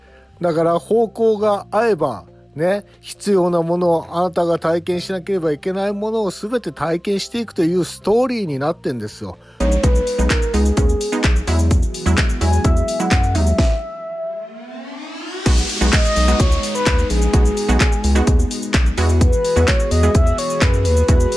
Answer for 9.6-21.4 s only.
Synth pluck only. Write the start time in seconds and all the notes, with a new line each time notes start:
9.60 G#3 B3 D#4
9.83 G#3 B3 D#4
10.18 G#3 B3 D#4
10.54 G#3 B3 D#4
10.77 G#3 B3 C#4
11.12 G#3 B3 D#4
11.47 F#3 G#3 E4
12.06 F#3 G#3 E4
12.41 F#3 G#3 E4
12.64 F#3 G#3 E4
13.00 F#3 G#3 E4
13.35 F#3 G#3 D#4
15.46 G#3 B3 D#4 F#4
15.81 G#3 B3 D#4 F#4
16.28 G#3 B3 D#4 F#4
17.33 G#3 B3 D#4 F#4
17.68 G#3 B3 D#4 F#4
18.15 G#3 B3 D#4 F#4
18.97 G#3 B3 E4 F#4
19.56 G#3 B3 E4 F#4
20.03 G#3 B3 E4 G#4
21.08 G#3 B3 E4 F#4